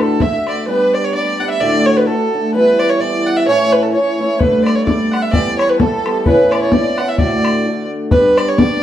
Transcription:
Already playing: steel-string acoustic guitar D2 A2 D3 A3 D4 F#4
0.01 fiddle A4
0.20 steel-string acoustic guitar D3 A3 D4 F#4, fiddle E5, bodhran
0.47 fiddle D5, bodhran
0.67 steel-string acoustic guitar G3 B3 D4 G4, fiddle B4
0.94 fiddle D5
1.04 fiddle C#5
1.14 steel-string acoustic guitar G3 B3 D4 G4, fiddle D5
1.39 steel-string acoustic guitar G3 B3 D4 G4, fiddle F#5
1.49 fiddle E5
1.60 steel-string acoustic guitar D2 A2 D3 A3 D4 F#4, fiddle D5
1.86 fiddle C#5
1.96 fiddle B4
2.07 steel-string acoustic guitar D3 A3 D4 F#4, fiddle A4
2.33 steel-string acoustic guitar D3 A3 D4 F#4
2.53 steel-string acoustic guitar E3 G3 B3 E4, fiddle B4
2.79 fiddle D5
2.90 fiddle C#5
3.00 steel-string acoustic guitar E3 G3 B3 E4, fiddle D5
3.26 fiddle F#5
3.37 fiddle E5
3.46 steel-string acoustic guitar A2 E3 A3 C#4 E4, fiddle C#5
3.72 fiddle B4
3.82 fiddle A4
3.93 steel-string acoustic guitar E3 A3 C#4 E4, fiddle C#5
4.19 steel-string acoustic guitar E3 A3 C#4 E4, fiddle C#5
4.39 steel-string acoustic guitar G3 A3 B3 D4, fiddle B4, bodhran
4.64 fiddle D5, bodhran
4.75 fiddle C#5
4.86 steel-string acoustic guitar G3 A3 B3 D4, fiddle D5, bodhran
5.11 fiddle F#5, bodhran
5.22 fiddle E5
5.32 steel-string acoustic guitar E3 G3 B3 G4, fiddle D5, bodhran
5.58 fiddle C#5, bodhran
5.69 fiddle B4
5.79 steel-string acoustic guitar E3 G3 B3 G4, fiddle A4, bodhran
6.05 steel-string acoustic guitar E3 G3 B3 G4, bodhran
6.25 steel-string acoustic guitar A2 E3 B3 C#4 E4, fiddle B4, bodhran
6.51 fiddle D5, bodhran
6.62 fiddle C#5
6.72 steel-string acoustic guitar E3 B3 C#4 E4, fiddle D5, bodhran
6.98 steel-string acoustic guitar E3 B3 C#4 E4, fiddle F#5, bodhran
7.08 fiddle E5
7.18 steel-string acoustic guitar D2 A2 D3 A3 D4 F#4, fiddle D5, bodhran
7.45 bodhran
7.65 steel-string acoustic guitar D3 A3 D4 F#4
8.11 steel-string acoustic guitar G3 B3 D4 G4, fiddle B4, bodhran
8.37 fiddle D5, bodhran
8.48 fiddle C#5
8.58 steel-string acoustic guitar G3 B3 D4 G4, fiddle D5, bodhran

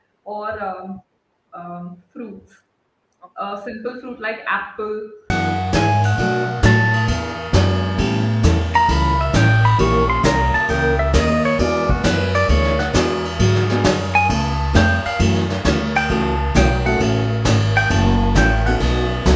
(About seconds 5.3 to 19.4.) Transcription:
Already playing: upright bass F#2, steel-string acoustic guitar E3, upright piano B3 D4 E4 F#4 G#4
5.30 steel-string acoustic guitar B3 D4 G#4, pedal steel guitar F#5
5.73 upright bass G#2, steel-string acoustic guitar E3 B3 D4 G#4, pedal steel guitar G#5, kick, snare, hi-hat pedal, ride
6.03 pedal steel guitar F#5, ride
6.18 upright bass B2, steel-string acoustic guitar B2 F#3 A3 D4 F#4, kick, ride
6.63 upright bass A2, steel-string acoustic guitar B2 F#3 A3 D4 F#4, pedal steel guitar A5, kick, snare, hi-hat pedal, ride
6.93 ride
7.08 upright bass E2, steel-string acoustic guitar E3 B3 D4 G#4, kick, ride
7.52 upright bass F#2, steel-string acoustic guitar E3 B3 D4 G#4, upright piano G#3 B3 D4 E4 F#4, kick, snare, hi-hat pedal, ride
7.97 upright bass A2, steel-string acoustic guitar E3 G3 C#4 E4 A4, upright piano A3 B3 C#4 E4 G4, kick, ride
8.43 upright bass E2, steel-string acoustic guitar E3 G3 C#4 E4 A4, kick, snare, hi-hat pedal, ride
8.74 pedal steel guitar A#5, ride
8.88 upright bass C#2, steel-string acoustic guitar E3 G3 C#4 E4 A4, pedal steel guitar B5, kick, ride
9.21 pedal steel guitar E5
9.33 upright bass A1, steel-string acoustic guitar E3 G3 C#4 E4 A4, pedal steel guitar G5, kick, snare, hi-hat pedal, ride
9.64 pedal steel guitar B5, ride
9.78 upright bass A#1, steel-string acoustic guitar E3 A#3 C#4 G4 A#4, upright piano G3 A#3 C#4 E4 G4, pedal steel guitar C#6, kick, ride
10.10 pedal steel guitar C6
10.23 upright bass C2, steel-string acoustic guitar E3 A#3 C#4 G4 A#4, pedal steel guitar A#5, kick, snare, hi-hat pedal, ride
10.54 pedal steel guitar A5, muted upright bass stroke, ride
10.68 upright bass C#2, steel-string acoustic guitar E3 A#3 C#4 G4 A#4, pedal steel guitar G5, kick, ride
10.99 pedal steel guitar E5
11.13 upright bass D#2, steel-string acoustic guitar E3 A#3 C#4 G4 A#4, pedal steel guitar D#5, kick, snare, hi-hat pedal, ride
11.44 pedal steel guitar C#5, ride
11.59 upright bass E2, steel-string acoustic guitar E3 B3 D4 G#4, upright piano G#3 B3 D4 E4 F#4, pedal steel guitar D5, kick, ride
11.89 pedal steel guitar F#4, kick
12.03 upright bass F#2, steel-string acoustic guitar E3 B3 D4 G#4, pedal steel guitar B4, kick, snare, hi-hat pedal, ride
12.34 pedal steel guitar D5, ride
12.48 upright bass D2, steel-string acoustic guitar E3 B3 D4 G#4, pedal steel guitar C#5, kick, ride
12.64 snare
12.79 pedal steel guitar F#5, snare
12.93 upright bass E2, steel-string acoustic guitar E3 B3 D4 G#4, upright piano G#3 B3 D4 E4 F#4, kick, snare, hi-hat pedal, ride
13.25 ride
13.39 upright bass G#2, steel-string acoustic guitar D3 F#3 B3 F#4 G#4, kick, ride
13.55 snare
13.69 upright piano G#3 B3 D4 F#4 G#4, snare
13.84 upright bass F#2, steel-string acoustic guitar D3 F#3 B3 F#4 G#4, kick, snare, hi-hat pedal, ride
14.15 pedal steel guitar G#5, ride
14.29 upright bass C#2, steel-string acoustic guitar C#3 A3 B3 F4 B4, pedal steel guitar A5, kick, ride
14.73 upright bass F2, steel-string acoustic guitar C#3 A3 B3 F4 B4, pedal steel guitar G5, kick, snare, hi-hat pedal, ride
15.05 pedal steel guitar F5, muted upright bass stroke, ride
15.19 upright bass F#2, steel-string acoustic guitar C#3 E3 A3 C#4 F#4, kick, ride
15.35 snare
15.50 snare
15.64 upright bass D2, steel-string acoustic guitar C#3 E3 A3 C#4 F#4, kick, snare, hi-hat pedal, ride
15.95 pedal steel guitar G5, ride
16.09 upright bass C#2, steel-string acoustic guitar C#3 E3 A3 C#4 F#4, pedal steel guitar A5, kick, ride
16.54 upright bass B1, steel-string acoustic guitar C#3 E3 A3 C#4 F#4, pedal steel guitar G5, kick, snare, hi-hat pedal, ride
16.85 upright piano A3 C#4 E4 F#4 A4, pedal steel guitar F#5, ride
16.99 upright bass A1, steel-string acoustic guitar C#3 E3 A3 C#4 F#4, kick, ride
17.45 upright bass G#1, steel-string acoustic guitar C#3 E3 A3 C#4 F#4, kick, snare, hi-hat pedal, ride
17.76 pedal steel guitar G5, ride
17.90 upright bass F#1, steel-string acoustic guitar C#3 E3 A3 C#4 F#4, pedal steel guitar A5, kick, ride
18.35 upright bass A1, steel-string acoustic guitar C#3 E3 A3 C#4 F#4, pedal steel guitar G5, kick, snare, hi-hat pedal, ride
18.66 upright piano B3 C#4 D#4 F#4 A4, pedal steel guitar F#5, ride
18.80 upright bass B1, steel-string acoustic guitar B2 F#3 A3 D#4 F#4, kick, ride
19.25 upright bass C#2, steel-string acoustic guitar B2 F#3 A3 D#4 F#4, upright piano B3 C#4 D#4 F#4 A4, kick, snare, hi-hat pedal, ride

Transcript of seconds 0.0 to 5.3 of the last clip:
or um, um, fruits. a simple fruit like apple